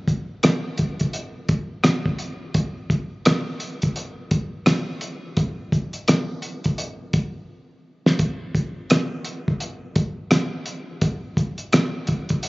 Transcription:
0.08 kick, closed hi-hat
0.43 cross-stick, snare, closed hi-hat
0.78 kick, closed hi-hat
0.99 kick, closed hi-hat
1.13 closed hi-hat
1.49 kick, closed hi-hat
1.84 cross-stick, snare, closed hi-hat
2.06 kick
2.19 closed hi-hat
2.54 kick, closed hi-hat
2.90 kick, closed hi-hat
3.25 cross-stick, snare, closed hi-hat
3.60 closed hi-hat
3.82 kick, closed hi-hat
3.96 closed hi-hat
4.31 kick, closed hi-hat
4.66 cross-stick, snare, closed hi-hat
5.01 closed hi-hat
5.37 kick, closed hi-hat
5.72 kick, closed hi-hat
5.93 closed hi-hat
6.08 cross-stick, snare, closed hi-hat
6.42 closed hi-hat
6.64 kick, closed hi-hat
6.78 closed hi-hat
7.13 kick, closed hi-hat
8.06 snare
8.19 kick, closed hi-hat
8.55 kick, closed hi-hat
8.90 cross-stick, snare, closed hi-hat
9.25 closed hi-hat
9.48 kick
9.60 closed hi-hat
9.96 kick, closed hi-hat
10.31 cross-stick, snare, closed hi-hat
10.66 closed hi-hat
11.01 kick, closed hi-hat
11.37 kick, closed hi-hat
11.58 closed hi-hat
11.73 cross-stick, snare, closed hi-hat
12.07 kick, closed hi-hat
12.29 kick, closed hi-hat
12.43 closed hi-hat

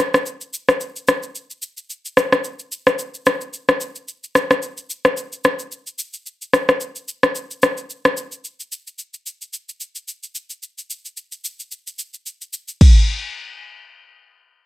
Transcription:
0.14 cross-stick, shaker
0.26 shaker
0.41 shaker
0.54 shaker
0.69 cross-stick, shaker
0.81 shaker
0.96 shaker
1.08 cross-stick, shaker
1.23 shaker
1.35 shaker
1.51 shaker
1.62 shaker
1.77 shaker
1.90 shaker
2.06 shaker
2.17 cross-stick, shaker
2.33 cross-stick, shaker
2.44 shaker
2.59 shaker
2.72 shaker
2.87 cross-stick, shaker
2.99 shaker
3.14 shaker
3.26 cross-stick, shaker
3.41 shaker
3.54 shaker
3.69 cross-stick, shaker
3.81 shaker
3.95 shaker
4.08 shaker
4.24 shaker
4.35 cross-stick, shaker
4.51 cross-stick, shaker
4.62 shaker
4.77 shaker
4.90 shaker
5.05 cross-stick, shaker
5.17 shaker
5.33 shaker
5.44 cross-stick, shaker
5.59 shaker
5.72 shaker
5.87 shaker
5.99 shaker
6.14 shaker
6.26 shaker
6.42 shaker
6.53 cross-stick, shaker
6.69 cross-stick, shaker
6.81 shaker
6.96 shaker
7.08 shaker
7.23 cross-stick, shaker
7.35 shaker
7.51 shaker
7.63 cross-stick, shaker
7.77 shaker
7.90 shaker
8.05 cross-stick, shaker
8.17 shaker
8.32 shaker
8.45 shaker
8.60 shaker
8.72 shaker
8.87 shaker
8.99 shaker
9.14 shaker
9.27 shaker
9.42 shaker
9.54 shaker
9.69 shaker
9.81 shaker
9.96 shaker
10.08 shaker
10.23 shaker
10.35 shaker
10.50 shaker
10.63 shaker
10.78 shaker
10.90 shaker
11.05 shaker
11.17 shaker
11.32 shaker
11.45 shaker
11.60 shaker
11.72 shaker
11.87 shaker
11.99 shaker
12.14 shaker
12.26 shaker
12.42 shaker
12.53 shaker
12.68 shaker
12.81 kick, crash

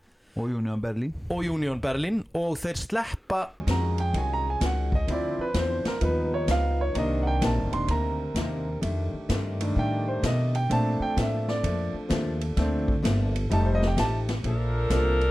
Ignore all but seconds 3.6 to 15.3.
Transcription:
Already playing: G#3 C#4 F4 G#4
3.67 F2 D#3 G#3 C#4 F#4 A#5, kick, snare, hi-hat pedal, ride
3.98 G5, ride
4.13 C2 D#3 G#3 C#4 F#4, kick, ride
4.18 G#5
4.34 A#5
4.50 G#5
4.61 C#2 D#3 G#3 C#4 F#4, kick, snare, hi-hat pedal, ride
4.66 F#5
4.92 D#5, kick
5.07 D2 D3 F3 C4 D4 E4 C5, kick, ride
5.13 D5
5.38 B4, muted upright bass stroke
5.54 E2 D3 F3 C4 E4, kick, snare, hi-hat pedal, ride
5.59 C5
5.85 A#4, muted upright bass stroke, snare, ride
6.01 D#2 G2 F3 G3 B3 D#4 F4 B4, kick, ride
6.34 C#5
6.47 C#2 G2 F3 B3 D#4 F5, kick, snare, hi-hat pedal, ride
6.81 C#5
6.94 C2 C3 D#3 A#3 C4 D4 A#4, kick, ride
6.98 D#5
7.23 F#5
7.27 G5
7.41 A#1 C3 D#3 A#3 D4 A5, kick, snare, hi-hat pedal, ride
7.58 G1
7.72 D#1 D#3 A#3 D4 C6, ride
7.88 D2 C3 D#3 A#3 D4 A#5, kick, ride
8.35 D#2 C3 D#3 A#3 D4, kick, snare, hi-hat pedal, ride
8.81 F2 D#3 A3 D4 G4, kick, ride
9.13 muted upright bass stroke
9.29 F2 G2 D#3 A3 D4, kick, snare, hi-hat pedal, ride
9.61 D#3 G3 A3 D4, ride
9.76 F2 A2 D#3 A3 D4 G5, kick
10.08 C5
10.22 F2 B2 D#3 A3 D4 D#5, kick, snare, hi-hat pedal, ride
10.55 G5, ride
10.69 A#2 F3 A3 C4 D4 A4 A5, kick, ride
11.00 G5, muted upright bass stroke
11.16 A2 A#2 F3 A3 D4 E5, kick, snare, hi-hat pedal, ride
11.48 D5, snare
11.63 F2 A#2 F3 A3 D4, kick, ride
11.94 muted upright bass stroke
12.09 D#2 A#2 F3 A3 D4, kick, snare, hi-hat pedal, ride
12.41 ride
12.57 D2 A#2 F3 A3 C4 D4, kick, snare, ride
12.88 kick
13.03 G1 A#2 F3 A3 D4, kick, snare, hi-hat pedal, ride
13.36 ride
13.50 F1 F3 G3 A3 D#4 G4 A5, kick, ride
13.65 C5
13.75 D#5
13.82 snare
13.87 G5
13.97 A1 F3 A3 D#4 G4 A5, kick, snare, hi-hat pedal, ride
14.29 snare, ride
14.43 A#1 A#2 F3 A3 D4 A4 A#4, kick, ride
14.90 C2 A#2 F3 A3 A#3 C4 D4 A4, kick, snare, hi-hat pedal, ride
15.21 ride

